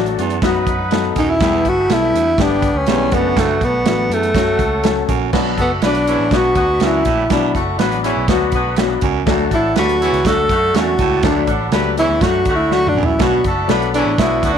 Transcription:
Already playing: A1 F#3 A3 D4 F#4 A4 D5 F#5 A5
0.06 closed hi-hat
0.19 E2 F#2, closed hi-hat
0.30 closed hi-hat
0.42 F#2 F#3 B3 D#4 F#4 B4 D#5 B5, kick, snare, closed hi-hat
0.67 F#2, kick, closed hi-hat
0.91 F#3 B3 D#4 A4, snare, closed hi-hat
1.16 D#1 F#2 D#4, kick, snare, closed hi-hat
1.30 E4
1.40 E1 E2 E3 G3 B3 E4 G4 A4 E5 G5, kick, snare, closed hi-hat
1.65 G1 F#4, kick, closed hi-hat
1.90 B1 G3 B3 E4 A4, snare, closed hi-hat
2.13 D2 E2, closed hi-hat
2.38 G1 D3 G3 B3 D4 G4 B4, kick, snare, closed hi-hat
2.62 kick, closed hi-hat
2.75 D2 C#4
2.87 B1 E2 G3 B3 D4 G4, snare, closed hi-hat
3.11 F#1 F#2 D3 F#3 A3 B3 D4 F#4 F#5 A5, kick, snare, closed hi-hat
3.36 F#1 D2 A3, kick, snare, closed hi-hat
3.61 B1 B3, kick, closed hi-hat
3.85 A1 F#3 A3 D4 F#4, snare, closed hi-hat
4.09 E2 F#2, closed hi-hat
4.13 A3
4.23 closed hi-hat
4.33 F#2 F#3 A3 C#4 F#4 A4 C#5 F#5, kick, snare, closed hi-hat
4.59 C#2, kick, closed hi-hat
4.83 F#3 A3 C#4 A4, snare, closed hi-hat
5.09 A#1 F#2, kick, closed hi-hat
5.32 B1 B2 F#3 B3 D4 F#4 D5 F#5 B5, kick, snare, crash
5.57 F#1 A3 B3 F#4 A4, kick, closed hi-hat
5.82 B1 F#3 B3 D4 F#4 B4, snare, closed hi-hat
5.86 D4
5.95 closed hi-hat
6.07 E2 E3 C#4 E4, closed hi-hat
6.19 A1
6.31 B1 D3 F#3 B3 D4 F#4, kick, snare, closed hi-hat
6.36 F#4
6.55 D2 D3 B3 F#4, kick, closed hi-hat
6.80 C#2 F#2 F#3 B3 D4 F#4, snare, closed hi-hat
6.86 E4
7.05 A#1 A2, kick, snare, closed hi-hat
7.30 B1 B2 F#3 B3 D4 E4, kick, snare, closed hi-hat
7.34 D4
7.54 F#1 A3 F#4 A4, kick, closed hi-hat
7.77 A1 F#3 B3 D4 F#4 B4, snare, closed hi-hat
7.92 closed hi-hat
8.03 E2 E3 C#4 E4, closed hi-hat
8.17 B1
8.28 D2 D3 F#3 B3 D4 F#4, kick, snare, closed hi-hat
8.52 B1 D3 B3 F#4, kick, closed hi-hat
8.77 F#3 B3 D4 F#4, snare, closed hi-hat
9.01 C#2 F#2, kick, closed hi-hat
9.26 D2 F#3 A3 D4 F#4 D5 A5, kick, snare, closed hi-hat
9.51 A1 F#3 D4 E4 A4, kick, closed hi-hat
9.76 D2 F#3 A3 B3 D4 F#4 G4 A4 B4, snare, closed hi-hat
9.89 closed hi-hat
10.01 E2 E3 C#4 E4, closed hi-hat
10.13 C#2, closed hi-hat
10.25 D2 D3 F#3 A3 D4 F#4 A4, kick, snare, closed hi-hat
10.49 F#2 D3 A3 F#4, kick, closed hi-hat
10.74 E2 F#2 F#3 A3 D4 F#4, snare, closed hi-hat
10.99 C#2 A2, kick, closed hi-hat
11.23 D2 F#3 A3 D4 A4 B5, kick, snare, closed hi-hat
11.47 A1 F#3 D4 A4, kick, closed hi-hat
11.72 C#2 F#3 A3 B3 D4 G4 A4 B4, snare, closed hi-hat
11.97 E2 E3 C#4 E4, closed hi-hat
12.09 D2
12.21 F#2 D3 F#3 A3 D4 F#4, kick, snare, closed hi-hat
12.45 D2 D3 A3 F#4, kick, closed hi-hat
12.56 E4
12.71 F#3 A3 D4 F#4, snare
12.87 D4, mid tom
12.95 A#1 F#2
13.03 E4, floor tom
13.19 B1 B2 F#3 B3 D4 F#4, kick, snare, closed hi-hat
13.44 F#1 A3 F#4 A4, kick, closed hi-hat
13.68 B1 F#3 B3 D4 A4 B4, snare, closed hi-hat
13.82 closed hi-hat
13.94 E2 E3 C#4 D4 E4, closed hi-hat
14.06 A1
14.18 B1 D3 F#3 B3 D4 E4 F#4, kick, snare, closed hi-hat
14.43 D2 D3 B3 F#4, kick, closed hi-hat
14.54 D4

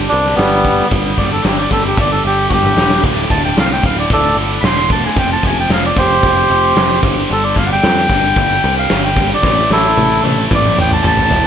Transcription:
Already playing: D3 G3
0.08 G2 D3 G3 D4
0.13 C2
0.26 snare
0.35 G1 G2 D3 G3 B3, snare, open hi-hat
0.40 G3
0.64 G2 D3 G3, kick
0.89 G1 G2 D3 G3, kick, open hi-hat
1.17 G1 G2 D3 G3 D5, kick
1.32 A4
1.42 G1 G2 D3 G3, snare, open hi-hat
1.47 G4
1.58 D5
1.70 G1 G2 D3 G3 A4, kick
1.88 G4
1.97 G1 G2 D3 G3 D5, kick, open hi-hat
2.11 A4
2.24 G1 G2 D3 G3 G4
2.49 G1 G2 D3 G3 F#4, kick
2.53 G4
2.64 mid tom
2.77 E1 G2 D3 G3, snare
2.90 snare
3.03 D1 D2 A2 D3, kick, crash
3.30 D1 D2 A2 D3 A5, kick
3.45 G5
3.57 C2 D2 A2 D3 F5, snare, open hi-hat
3.73 G5
3.83 D1 D2 A2 D3 F5, kick
4.00 D5
4.10 D1 D2 A2 D3 A4 D5, kick, open hi-hat
4.35 G1 D2 A2 D3
4.61 E1 D2 B5, snare, open hi-hat
4.65 A2 D3 C6
4.90 D2 A2 D3 A5, kick
5.06 G#5
5.16 F1 F2 C3 F3 G5, kick, open hi-hat
5.33 A5
5.43 F1 F2 C3 F3 G#5, kick
5.60 G5
5.69 F1 F2 C3 F3, snare, open hi-hat
5.73 F5
5.86 D5
5.96 F1 F2 C3 F3 G4 C5, kick
6.22 F1 F2 C3 F3, kick, open hi-hat
6.49 F1 F2 C3 F3
6.75 F1 F2 C3 F3, snare, open hi-hat
7.02 G1 G2 D3 G3, kick
7.29 G1 G2 D3 G3, open hi-hat
7.33 A4
7.44 D5
7.56 G1 G2 D3 G3 F5, kick
7.67 F#5
7.73 G5
7.83 F2 G2 D3 G3, snare, open hi-hat
8.09 G1 G2 D3 G3, kick
8.36 G1 G2 D3 G3, kick, open hi-hat
8.64 C2 G2 D3 G3
8.79 F5
8.89 G1 G2 D3 G3, snare, open hi-hat
9.05 G5
9.17 G2 D3 G3, kick
9.34 D5
9.43 A1 A2 E3 A3, kick, snare
9.70 A1 A2 E3 A3 E4 A4, snare
9.97 A1 A2 E3 A3, high tom
10.24 A1 A2 E3 A3, high tom
10.51 A1 A2 E3 A3, kick, mid tom
10.55 D5
10.65 mid tom
10.76 A1 A2 E3 A3, mid tom
10.81 G5
10.91 A5, mid tom
11.02 A1 A2 E3 A3 G#5, mid tom
11.07 A5
11.17 floor tom
11.31 E1 A2 E3 A3, floor tom

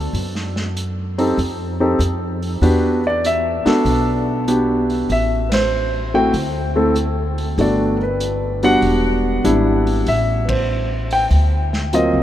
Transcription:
0.13 F#2, open hi-hat
0.35 snare
0.56 snare
0.77 closed hi-hat
1.18 C4 D#4 G4 A4, open hi-hat
1.38 F2, open hi-hat
1.80 C4 D#4 G4 A4
1.99 F2, closed hi-hat
2.42 open hi-hat
2.61 E2 B3 D4 F#4 G4 B4, open hi-hat
3.07 D5
3.24 E5, closed hi-hat
3.65 B3 D4 F#4 A4, muted upright bass stroke, snare, open hi-hat
3.85 B1, open hi-hat
4.48 B3 D4 F#4 G4, closed hi-hat
4.90 open hi-hat
5.09 A1 E5, open hi-hat
5.49 B4, snare, ride
5.54 C5
6.14 A3 C4 E4 F#4 G5
6.34 D2, open hi-hat
6.76 A3 C4 E4 A4
6.96 closed hi-hat
7.38 open hi-hat
7.58 G1 A3 B3 D4 F#4 D5, open hi-hat
7.98 A#4
8.03 B4
8.20 closed hi-hat
8.63 G3 B3 D4 F#4 F#5, open hi-hat
8.82 E1, open hi-hat
9.44 G#1 G3 B3 D4 E4, closed hi-hat
9.87 open hi-hat
10.06 A1 E5, open hi-hat
10.45 B4, kick, ride
10.50 C5
11.11 G5, open hi-hat
11.30 D2, open hi-hat
11.73 snare
11.93 F#3 A#3 C4 F4 D#5, closed hi-hat
12.13 C2

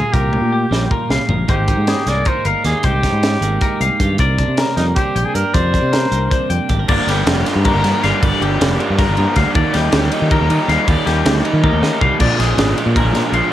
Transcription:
Already playing: A#2 G3 A#3 F4 G#4 A#4 F5
0.13 C2 A#2 F4 G4 A#4, kick, closed hi-hat
0.33 F4, high tom
0.41 A#2
0.52 G4
0.71 A#1 G3 A#3, snare
0.91 F4 A#4, kick
1.10 C2 F5, snare
1.29 A#1 A#2 A#4, floor tom
1.48 G#1 G#2 G#3 A#3 D#4 G4 C5, kick, closed hi-hat
1.68 D#4, kick, closed hi-hat
1.77 G#2
1.87 G#4, snare, closed hi-hat
2.06 C2 G#3 A#3 D5, snare, closed hi-hat
2.25 D#4 A#4 C5, kick, closed hi-hat
2.45 G1 A#4 F5, closed hi-hat
2.64 D#2 D#3 G4 G#4, snare, closed hi-hat
2.83 C2 G#2 D#4 G4 C5, kick, closed hi-hat
3.03 D#4, kick, snare, closed hi-hat
3.12 G#2
3.23 snare, closed hi-hat
3.41 G#1 G#3 A#3, closed hi-hat
3.61 D#4 A#4, kick, closed hi-hat
3.80 C2 F5, closed hi-hat
4.00 G2 D#3 G4, kick, closed hi-hat
4.18 C2 C3 A#4 D5, kick, closed hi-hat
4.38 D4, kick, closed hi-hat
4.48 C3
4.57 A#4, snare, closed hi-hat
4.76 F2 G3 A#3 D#4, snare, closed hi-hat
4.95 D4 G4 C5, kick, closed hi-hat
5.16 A#1 G5, closed hi-hat
5.25 G#4
5.34 G2 D4 A#4, closed hi-hat
5.54 F2 C3 A#4 C5 D5, kick, closed hi-hat
5.74 D4, kick, closed hi-hat
5.82 C3
5.93 A#4, snare, closed hi-hat
6.11 C2 G3 A#3, closed hi-hat
6.31 D4 C5, kick, closed hi-hat
6.50 F2 G5, closed hi-hat
6.69 G#1 G2 G4, kick, closed hi-hat
6.79 A#4
6.88 G1 G2 D3 G3 A#3 D4 F4 D5, kick, crash
6.92 A#4
7.07 G1 G3 A#3 D4 G4, snare, ride
7.26 F1 D3 G3 A#3 D4, snare, ride
7.46 G3 A#3 D4 F4, snare, ride
7.55 G2
7.64 G2 D3 G3 A#3 D4 G4 A#4, kick, ride
7.75 G1 A#4
7.84 G2 G3 A#3 D4, snare, ride
7.95 F4
8.03 G1 D3 G3 A#3 D4 F5, snare, ride
8.21 G1 G2 D3 G3 A#3 D4 D5, kick, ride
8.40 G1 G3 A#3 D4 G4, ride
8.59 F1 D3 G3 A#3 D4, snare, ride
8.79 G3 A#3 D4 F4, ride
8.90 G2
8.98 G2 D3 G3 A#3 D4 A#4, kick, snare, ride
9.09 G1
9.17 G2 G3 A#3 D4 F4, ride
9.36 D2 D3 G3 A#3 D4 F5, kick, snare, ride
9.54 D#2 D#3 G3 A#3 D#4 D5, kick, ride
9.73 D#2 G3 A#3 D#4 G4, snare, ride
9.92 D2 D#3 G3 A#3 D#4, snare, ride
10.12 G3 A#3 D#4, ride
10.22 D#3
10.30 D#3 G3 A#3 D#4 G4 A#4, kick, ride
10.41 D#2
10.50 D#3 G3 A#3 D#4, ride
10.68 D#2 D#3 G3 A#3 D#4 F5, snare, ride
10.87 D#2 D#3 G3 A#3 D#4 D5, kick, ride
11.06 D#2 G3 A#3 D#4 G4, snare, ride
11.25 D2 D#3 G3 A#3 D#4, snare, ride
11.44 G3 A#3 D#4, ride
11.53 D#3
11.63 D#3 G3 A#3 D#4 G4 A#4, kick, high tom
11.73 D#2
11.81 D#3 G3 A#3 D#4, snare
12.00 C2 D#3 G3 A#3 D#4 F5, kick
12.19 A#1 A#2 F3 G#3 D4 D5, kick, crash
12.38 A#1 F3 G#3 D4 G#4, snare, ride
12.58 G#1 A#2 F3 G#3 D4, snare, ride
12.77 F3 G#3 D4 F4, ride
12.86 A#2
12.95 A#2 F3 G#3 D4 G#4 A#4, kick, ride
13.05 A#1
13.13 A#2 F3 G#3 D4 F4, snare, ride
13.32 A#1 A#2 F3 G#3 D4 F5, ride

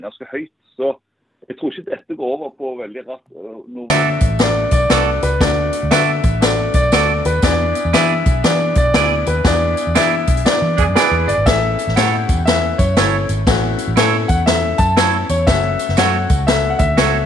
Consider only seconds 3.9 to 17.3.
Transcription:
3.90 D3 A3 D4 F#4 A4 D5 E5
4.21 A1, kick, closed hi-hat, tambourine
4.39 A3 D4 F#4 A4 D5, snare, closed hi-hat, tambourine
4.71 B1 D5, kick, closed hi-hat, tambourine
4.90 C2 A3 D4 F#4 A4 B4 D5, snare, closed hi-hat, tambourine
5.22 C#2 B4, closed hi-hat, tambourine
5.41 D2 A3 D4 F#4 A4 D5, kick, snare, closed hi-hat, tambourine
5.73 closed hi-hat, tambourine
5.83 D2
5.91 D3 A3 D4 F#4 A4 B4 D5 E5, snare, closed hi-hat, tambourine
6.23 A1, kick, closed hi-hat, tambourine
6.41 A3 D4 F#4 A4 D5, snare, closed hi-hat, tambourine
6.74 B1 D5, kick, closed hi-hat, tambourine
6.92 D2 A3 D4 F#4 A4 D5, snare, closed hi-hat, tambourine
7.25 D#2 B4, closed hi-hat, tambourine
7.42 E2 B3 D4 E4 G#4 D5, kick, snare, closed hi-hat, tambourine
7.75 closed hi-hat, tambourine
7.85 E2
7.93 E3 B3 D4 E4 G#4 D5 E5, snare, closed hi-hat, tambourine
8.26 B1, kick, closed hi-hat, tambourine
8.44 E3 B3 D4 E4 G#4 D5, snare, closed hi-hat, tambourine
8.75 B1 D5, kick, closed hi-hat, tambourine
8.94 D2 B3 D4 E4 G#4 D5, snare, closed hi-hat, tambourine
9.26 D#2 B4, closed hi-hat, tambourine
9.44 E2 B3 D4 E4 G#4 D5, kick, snare, closed hi-hat, tambourine
9.77 closed hi-hat, tambourine
9.87 E2
9.95 E3 B3 D4 E4 G#4 D5 E5, snare, closed hi-hat, tambourine
10.27 B1, kick, closed hi-hat, tambourine
10.37 closed hi-hat
10.45 B3 D4 E4 G#4 D5, snare, closed hi-hat, tambourine
10.62 E3
10.77 E2 E3 D4 G#4, kick, closed hi-hat, tambourine
10.87 F#2
10.95 E3 B3 D4 E4 G#4 B4 D5, snare, closed hi-hat, tambourine
11.11 E2
11.28 G1 D5, closed hi-hat, tambourine
11.37 G#1
11.46 A1 A3 C#4 E4 A4 E5, kick, snare, closed hi-hat, tambourine
11.79 closed hi-hat, tambourine
11.87 A1, snare
11.96 A2 A3 C#4 E4 G4 A4 C#5 F#5, snare, closed hi-hat, tambourine
12.29 E2, kick, closed hi-hat, tambourine
12.45 A3 C#4 E4 B4 E5, snare, closed hi-hat, tambourine
12.78 F#2 C#5, kick, closed hi-hat, tambourine
12.97 G1 A3 C#4 E4 A4 C#5, snare, closed hi-hat, tambourine
13.29 G#1, closed hi-hat, tambourine
13.47 A1 A3 C#4 E4 F#4, kick, snare, closed hi-hat, tambourine
13.78 closed hi-hat, tambourine
13.87 A1
13.96 A2 A3 C#4 E4 A4 C#5, snare, closed hi-hat, tambourine
14.28 E2 F#5, kick, closed hi-hat, tambourine
14.46 A3 C#4 E4 A4 E5, snare, closed hi-hat, tambourine
14.78 F#2 A5, kick, closed hi-hat, tambourine
14.96 A3 C#4 E4 A4 C#5, snare, closed hi-hat, tambourine
15.29 E2 C#5, closed hi-hat, tambourine
15.47 F#1 A3 C#4 F#4 A4 E5, kick, snare, closed hi-hat, tambourine
15.79 closed hi-hat, tambourine
15.89 F#1, snare
15.97 F#2 A3 C#4 F#4 A4 C#5 F#5, snare, closed hi-hat, tambourine
16.29 C#2, kick, closed hi-hat, tambourine
16.47 A3 C#4 F#4 A4 E5, snare, closed hi-hat, tambourine
16.70 F#5
16.79 D2 E5, kick, closed hi-hat, tambourine
16.97 C#2 A3 C#4 F#4 A4 C#5, snare, closed hi-hat, tambourine

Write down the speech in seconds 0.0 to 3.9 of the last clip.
ganske høyt. Så jeg tror ikke dette går over på veldig raskt, noe